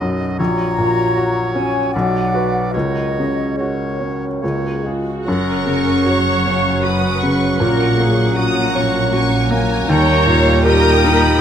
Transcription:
Already playing: B1 F#3 D#4 F#4 D#5
0.00 F#2
0.38 A#1 F#3 F#4 C#5 A#5
0.78 A#2
1.17 F#4
1.54 C#4 G#5
1.92 F#3 F#4 D5 F#5
1.96 B1
2.34 F#4 B4
2.72 C#2 F#3 A#4 C#5 D#5
3.19 C#3
3.57 G#3 F#4 A#4 C#5
3.99 F#3 C#4
4.42 C#2 A#3 F#4 G#4 C#5 D#5
4.55 C#5
4.65 B4
4.74 C#5
4.84 G#3 F4 G#4
5.25 F#1 F#2 F#3 C#4 A#4 F#5 A#5 C#6
5.66 C#3 G#5
6.05 F#4 C#5 F#5 A#5
6.46 C#4 F5
6.83 F#4 B4 F#5 D#6
7.22 C#3 C#6
7.55 B4 A#5
7.60 A#1 A#2 A#4 F#5 C#6
7.98 A#3 G#4
8.36 F#4 A#5 D#6
8.74 C#4 C#6
9.12 F#4 G#5 A#5 C#6
9.51 A#3 G#5
9.88 D#2 D#3 G3 A#3 D#4 C#5 G5 A#5
10.26 A#2 F5
10.63 D#3 D#4 G4 A#4 G5 A#5 D#6
11.04 D#4 B5

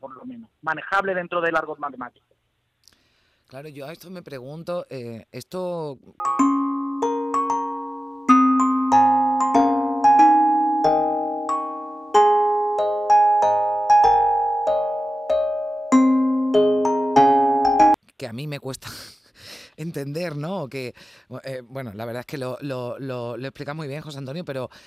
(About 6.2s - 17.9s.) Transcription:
Already playing: C5 G#5
6.25 C#6
6.39 C#4 C6
7.02 A#4 A#5
7.34 C#6
7.50 A#5
8.29 C4 D#6
8.60 C6
8.92 C5 G#5 A#5
9.41 C6
9.54 C#4 A#4 F5 A#5
10.04 G#5
10.19 D#4 G#5
10.84 A#4 D#5 G5
11.49 C#6
12.14 G#4 G#5 C6
12.78 C5 D#5
13.10 G#5
13.42 C5 D#5 A#5
13.90 G#5
14.04 A#4 G5 A#5
14.67 C#5 D#5
15.30 C#5 D#5
15.92 C4 C5 C6
16.54 G#4 D#5
16.85 A#5
17.16 C#4 G#4 C#5 F5 G#5
17.65 G5
17.79 D#4 D#5 G#5

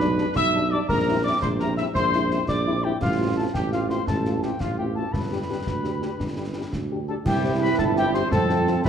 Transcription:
Already playing: B1 B4 B5
0.00 G3 D4, snare
0.18 G3 D4, snare
0.35 B1 E5 E6, concert bass drum, snare
0.54 G3 D4
0.71 G3 D4 D5 D6
0.88 A#1 A#4 A#5, concert bass drum, snare
1.08 G3 C4 E4
1.24 G3 C4 E4 D5 D6
1.41 A#1 C5 C6, concert bass drum, snare
1.59 G3 C4 E4 A#4 A#5, snare
1.77 G3 C4 E4 E5 E6, snare
1.94 A#1 C5 C6, concert bass drum, snare
2.13 G3 C4 E4, snare
2.31 G3 C4 E4, snare
2.48 A#1 D5 D6, concert bass drum, snare
2.67 G3 C4 E4
2.84 G3 C4 E4 G4 G5
3.01 A1 F4 F5, concert bass drum, snare, crash
3.19 A3 C4 F4
3.36 A3 C4 F4 A4 A5
3.54 A1 G4 G5, concert bass drum, snare
3.72 A3 C4 F4 F5, snare
3.89 A3 C4 F4 C5 C6, snare
4.07 A1 A4 A5, concert bass drum, snare
4.25 A3 C4 F4, snare
4.43 A3 C4 F4 G4 G5, snare
4.60 A1 F4 F5, concert bass drum, snare
4.78 A3 C4 F4 G4 G5
4.95 A3 C4 F4 A4 A5
5.13 G1 B4 B5, concert bass drum, snare
5.31 D4 G4
5.49 D4 G4
5.66 D2, concert bass drum, snare
5.83 D4 G4, snare
6.01 D4 G4, snare
6.19 G1, concert bass drum, snare
6.37 D4 G4
6.55 D4 G4
6.72 D2, concert bass drum, snare
6.91 D4 G4
7.08 D4 G4 A4 A5
7.26 C2 E3 C4 E4 G4 G5, concert bass drum, snare, crash
7.44 C4 E4 G4
7.61 C4 E4 G4 B4 B5
7.79 G1 A4 A5, concert bass drum, snare
7.96 C4 E4 G4 G5, snare
8.14 C4 E4 G4 C5 C6, snare
8.31 F2 F3 C4 A4 A5, concert bass drum, snare
8.49 C4 F4, snare
8.67 C4 F4, snare
8.85 C2 A3 B4 B5, concert bass drum, snare

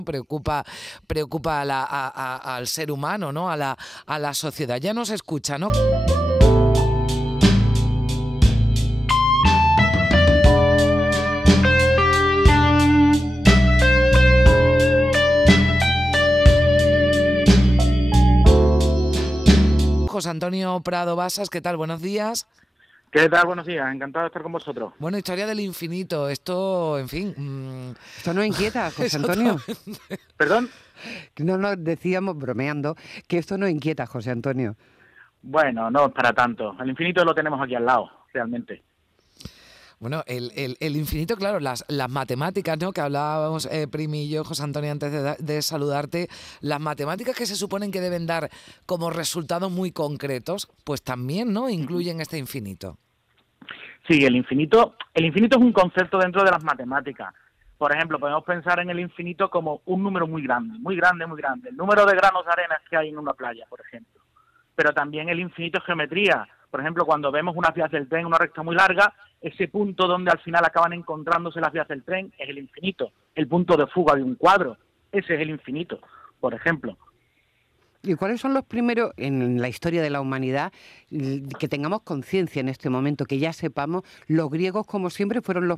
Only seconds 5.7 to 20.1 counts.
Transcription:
Already playing: A1 F#3 C4 E4 F#4 A4
5.74 C5, closed hi-hat
5.92 E5
6.07 E2 D5, closed hi-hat
6.28 C5
6.40 A1 C#3 B3 E4 G4 A4 E5, kick, closed hi-hat
6.75 A5, closed hi-hat
7.09 closed hi-hat
7.41 A1, snare, closed hi-hat
7.75 closed hi-hat
8.09 closed hi-hat
8.42 A1, kick, snare, closed hi-hat
8.76 closed hi-hat
9.09 C6, closed hi-hat
9.43 E2 A5, snare
9.78 E5, high tom
9.94 mid tom
10.11 E2 D5, mid tom
10.27 floor tom
10.44 E1 G#3 D4 F#5 B5, kick, closed hi-hat
10.78 closed hi-hat
11.12 snare, closed hi-hat
11.45 E1, snare, closed hi-hat
11.65 C5
11.79 closed hi-hat
11.98 G4
12.13 closed hi-hat
12.45 E1 D4, kick, snare, closed hi-hat
12.79 closed hi-hat
13.13 closed hi-hat
13.45 B1 E5, snare, closed hi-hat
13.79 C5, closed hi-hat
14.12 B1, closed hi-hat
14.16 C5
14.44 E1 F#3 G#3 D4 E4 G#4 B5, kick, closed hi-hat
14.80 closed hi-hat
15.13 D5, closed hi-hat
15.45 E1 E5, snare, closed hi-hat
15.80 G5, closed hi-hat
16.13 D5, closed hi-hat
16.46 E1, kick, snare, closed hi-hat
16.79 closed hi-hat
17.13 closed hi-hat
17.46 B1, snare, closed hi-hat
17.79 E5, closed hi-hat
18.12 B1 G#5, closed hi-hat
18.44 D2 C4 E4 F#4 A4 C5, kick, closed hi-hat
18.80 closed hi-hat
19.13 snare, closed hi-hat
19.46 D2, snare, closed hi-hat
19.79 closed hi-hat

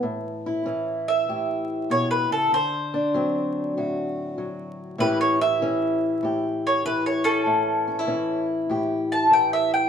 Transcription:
Already playing: E3
0.03 A2
0.46 E4
0.65 E3 C#4
1.08 E5
1.29 A2 G4
1.90 B2 C#5
2.11 B4
2.30 C#3 A4
2.52 D3 C5
2.94 D4
3.14 F#3 C4
3.77 A2 F#4
4.38 F#3
4.98 A2 E3 C#4 E4 G4 B4
5.21 C#5
5.41 E4 E5
5.62 E3 C#4
6.23 A2 G4
6.67 C#5
6.86 E3 B4
7.06 C#5
7.24 C#4 A4
7.46 A2
7.87 C#4
7.99 E4
8.07 E3 C#4
8.70 A2 G4
9.12 A5
9.31 E3 G5
9.53 E5
9.74 G5

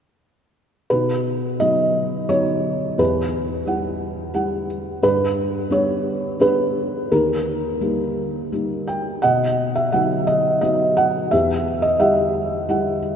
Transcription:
0.90 B2 D#4 B4
1.60 F#3 B3 D#4 D#5
2.29 F#3 B3 D#4 C#5
2.98 E2 G4 B4
3.66 G3 E4 F#5
4.34 G3 E4 F#5
5.03 G2 D4 B4
5.70 G3 B3 D4 C#5
6.40 G3 B3 D4 B4
7.12 D#2 G4 A#4
7.81 G3 A#3 D#4
8.52 G3 A#3 D#4
8.87 G5
9.22 B2 D#5 F#5
9.75 E5
9.92 F#3 B3 D#4 F#5
10.27 D#5
10.61 F#3 B3 D#4 D#5
10.97 F#5
11.31 E2 G4 E5
11.82 D#5
12.00 G3 E4 G4 E5 F#5
12.69 G3 E4 F#5

